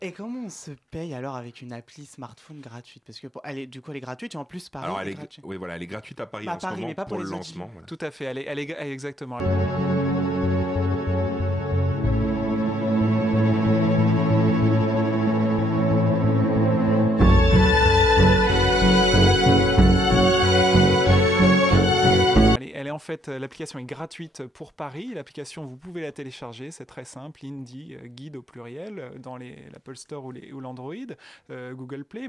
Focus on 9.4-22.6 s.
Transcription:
Already playing: F#2 C#3 A3 C#4 F#4 A4 C#5
9.46 F#2
9.78 F#3
10.11 F#3
10.43 F#2
10.75 F#2
11.07 F#2
11.40 F#2
11.72 F#2
12.03 A2 E3 A3 C#4 E4 A4 C#5, taiko
12.36 A3
12.69 A3
13.01 A2
13.33 A2
13.66 A2
13.98 A2
14.30 A2
14.62 A2, swell
14.95 A3
15.27 A3
15.58 A2
15.91 A2
16.24 A2
16.56 A2
16.88 A2
17.20 F#1 F#2 F#3 C#4 A4 C#5 A5 A6, taiko, sub drop
17.52 F#1 F#2 F#3 B4, taiko mid
17.85 F#2
18.17 F#1 F#2
18.49 F#1 F#2 F#4 F#5 F#6
18.81 F#1 F#2 F#3
19.14 F#1 F#2
19.46 F#1 F#2, taiko mid
19.78 F#1 F#2 F#4 A4 F#5 F#6, taiko
20.10 F#1 F#2 F#3 C#5, taiko mid
20.42 F#2 B4
20.74 F#1 F#2
21.07 F#1 F#2 C#4 A4 C#5 C#6
21.39 F#1 F#2 F#3 C#5
21.71 F#1 F#2 F#4 A4 F#5 F#6
22.03 F#1 F#2 B4, taiko mid
22.35 A1 A2 E3 C#4 F#4 A4 C#5 F#5 F#6, taiko

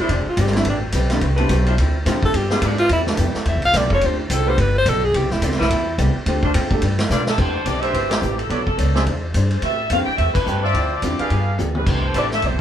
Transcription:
0.00 G#3 D4 E4 C5
0.09 E1 E3 C4 D4 G#4, kick, ride
0.26 F4, muted upright bass stroke
0.37 G1 E3 C4 D4 G#4, kick, hi-hat pedal, ride
0.41 G4
0.47 snare
0.53 D3 G3 C4 E4, snare, ride
0.57 E4
0.65 A1 A3 C4 G4 B4, kick, ride
0.70 D4
0.92 B1 A3 C4 G4 B4, kick, hi-hat pedal, ride
1.10 D3 G3 C4 E4, snare, ride
1.21 C2 A3 C4 G4 B4, kick, ride
1.37 D3 G3 A3 C4 E4 G4 B4, ride
1.49 B1 A3 C4 G4 B4, kick, hi-hat pedal, ride
1.66 F3 D4 E4 C5, ride
1.78 D2 D3 F3 C4 E4, kick, ride
2.05 A2 D3 F3 G3 C4 E4 F4, kick, snare, hi-hat pedal, ride
2.23 A4, kick
2.34 G2 G3 B3 F4 G4 G#4, kick, ride
2.50 G3 G#3 B3 D4 F4 G4 G#4, snare
2.62 G#2 G3 B3 D4 F4 G#4, kick, hi-hat pedal, ride
2.78 G3 C4 E4 F4 B4, ride
2.89 E2 C3 G3 B3 E4, kick, ride
3.07 A3 D4 G4 B4, snare
3.17 F2 C3 G3 B3 E4, kick, hi-hat pedal, ride
3.34 muted upright bass stroke, snare
3.46 E2 C3 G3 B3 E5, kick, ride
3.50 E4
3.55 C2
3.62 B1 F5, ride
3.73 B1 C3 G3 B3 E4, kick, snare, hi-hat pedal, ride
3.77 D5
3.83 G1
3.90 E1 F3 C4 D4 A4, kick
3.94 C#5
4.01 D2 D3 A3 C4 D4 F4 G4 A4 C5, kick, ride
4.06 C5
4.20 E4
4.30 C2 D3 C4 F4 A4, kick, hi-hat pedal, ride
4.46 G3 A3 B3 D4 F4 G4 A4 B4 C5
4.58 G1 G3 B3 F4 A4 B4, kick, ride
4.78 C5
4.86 B1 G3 B3 F4 A4, kick, hi-hat pedal, ride
5.05 G#4
5.14 C2 C3 G3 B3 E4 G4, kick, ride
5.23 B1
5.31 G1 E4, snare
5.41 D2 C3 G3 B3 C4 E4, kick, hi-hat pedal, ride
5.51 C2, snare
5.58 B1 G3 C4 E4 B4, snare
5.70 E2 C3 G3 B3 E4, kick, ride
5.98 C2 C3 G3 B3 E4, kick, hi-hat pedal, ride
6.15 muted upright bass stroke
6.26 D2 D3 A3 C4 D4 F4 G4 A4 C5, kick, ride
6.43 A3 D4 F4 C5, kick
6.54 A2 D3 C4 F4 A4, kick, hi-hat pedal, ride
6.71 A3 D4 G4 A4, kick
6.82 G2 G3 D4 F4 B4, kick, ride
6.99 snare, ride
7.10 B2 G3 D4 F4 B4 D5, snare, hi-hat pedal
7.27 A4, snare
7.37 E2 A3 C4 D4 E4 G4 B4 C5, kick, crash
7.65 B1 C4 E4 G4 B4 D5, kick, hi-hat pedal, ride
7.80 A3 D4 G4 B4 C5 E5, ride
7.93 G1 C4 E4 G4 B4 C5, kick, ride
8.10 G4, snare, ride
8.21 A1 C4 E4 G4 B4, hi-hat pedal
8.38 A4, ride
8.49 B1 F#3 B3 D4 E4 A4 B4 C#5 D5, kick, ride
8.66 A4, kick
8.78 C#2 B3 D4 A4 C#5, kick, hi-hat pedal, ride
8.95 D3 G3 C4 D4 G#4 C5 D5 E5, snare
9.06 E2 E3 D4 G#4 C5, kick, ride
9.34 G2 E3 D4 G#4 C5, kick, hi-hat pedal, ride
9.51 C5, ride
9.62 A2 A3 C4 G4 B4 E5, kick, ride
9.90 F2 D3 G3 A3 C4 G4 B4 F5, kick, hi-hat pedal, ride
9.94 E4
10.06 G5, muted upright bass stroke
10.17 E2 A3 C4 G4 B4 E5, kick, ride
10.34 B4, muted upright bass stroke, kick, crash
10.46 G2 A3 C4 G4 B4, hi-hat pedal
10.62 F4 C5 D5 E5
10.73 D2 D3 F3 C4 E4, kick, ride
10.84 C5
10.94 D5
11.02 E2 D3 F3 G3 C4 E4 F4, kick, hi-hat pedal, ride
11.19 G4 G#4 B4 F5, muted upright bass stroke, ride
11.30 G2 G3 B3 F4 G#4, kick, ride
11.58 D2 G3 B3 F4 G#4, hi-hat pedal, mid tom
11.75 A3 D4 G4 B4, mid tom
11.87 C2 C3 G3 B3 E4 C5, kick, crash
12.14 A1 C3 G3 A3 B3 D4 E4 G4 B4 C5 E5, kick, hi-hat pedal, ride
12.19 D5
12.31 E5, snare
12.42 B1 C3 G3 B3 E4 C5, kick, ride
12.52 G1

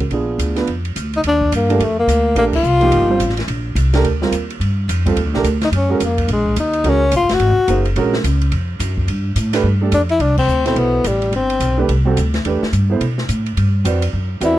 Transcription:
0.00 kick, ride
0.10 A#1 B3 D4 F4 G#4, ride
0.38 D2, hi-hat pedal, ride
0.56 B3 D4 F4 B4, snare, ride
0.67 F2, ride
0.85 ride
0.96 D2, hi-hat pedal, ride
1.13 D#4, ride
1.24 D#2, ride
1.28 D4
1.41 kick
1.52 G2 A#3, hi-hat pedal, ride
1.69 A3 D4 G4 A#4, ride
1.79 F2 A3, ride
1.99 A#3
2.07 D2, hi-hat pedal, ride
2.35 A#1 A3 A#3 D4 G4 A#4, ride
2.53 F4, kick, crash
2.63 C2, hi-hat pedal
2.80 F3 A#3 D#4 G4, ride
2.91 G1, ride
3.09 G3 C4 F4 C5
3.19 A1, hi-hat pedal, ride
3.29 snare
3.37 snare, ride
3.48 A#1, ride
3.75 C2, hi-hat pedal, ride
3.93 A3 D4 G4 A#4, snare, ride
4.03 D2, ride
4.22 G3 C4 F4 A#4, snare
4.31 D#2, hi-hat pedal, ride
4.50 ride
4.60 G2, ride
4.88 F2, hi-hat pedal, ride
5.06 G3 C4 F4 A4, kick, ride
5.16 D#2, ride
5.25 D2
5.34 A#1 A3 D4 G4 A#4, snare
5.43 D2, hi-hat pedal, ride
5.61 D#4, snare, ride
5.72 F#2, ride
5.76 C#4
5.89 G#3 C#4 F#4 A#4
6.00 F2, hi-hat pedal, ride
6.04 A#3
6.18 kick, ride
6.28 A#1, ride
6.33 G#3
6.46 kick
6.56 D#2 D#4, hi-hat pedal, ride
6.73 ride
6.84 C#2 G#3 C#4 F#4 A#4, ride
6.89 C#4
7.12 A#1, hi-hat pedal, ride
7.16 F4
7.21 F#1
7.29 F1, snare, ride
7.34 F#4
7.40 G#1, ride
7.57 muted upright bass stroke
7.68 F#1 A#3 D#4 G#4 C5, hi-hat pedal, ride
7.85 ride
7.96 A#1 G#3 C#4 F#4 A#4, ride
8.13 snare
8.24 C#2, hi-hat pedal, ride
8.41 ride
8.52 F2, ride
8.79 F#2, hi-hat pedal, ride
8.97 kick
9.07 G2, ride
9.36 A2, hi-hat pedal, ride
9.53 A3 D4 G4 B4, snare, ride
9.63 G2
9.81 A3 D4 G4 A4
9.92 F2 D4, hi-hat pedal, ride
10.09 E4, ride
10.19 C2 D4, ride
10.37 C4, kick, crash
10.47 D2, hi-hat pedal
10.65 B2 C4 E4 A4 C5, snare, ride
10.75 B1 B3, ride
11.04 A1 G3, hi-hat pedal, ride
11.22 ride
11.32 G1 C4, ride
11.50 ride
11.60 B1, hi-hat pedal, ride
11.78 A3 D4 G4 B4
11.89 C2, ride
12.05 G3 C4 F#4 A4
12.17 D2, hi-hat pedal, ride
12.34 snare, ride
12.45 E2 A3 D4 G4 B4, ride
12.62 muted upright bass stroke, snare
12.72 G2, hi-hat pedal, ride
12.90 B3 E4 A4 C5
13.00 B2, ride
13.18 snare
13.29 A2, hi-hat pedal, ride
13.46 ride
13.57 G2, ride
13.85 F2 C4 F#4 B4 D5, hi-hat pedal, ride
14.02 ride
14.13 F#2
14.41 E2 C4 F#4 B4 D5, hi-hat pedal, ride
14.45 E4

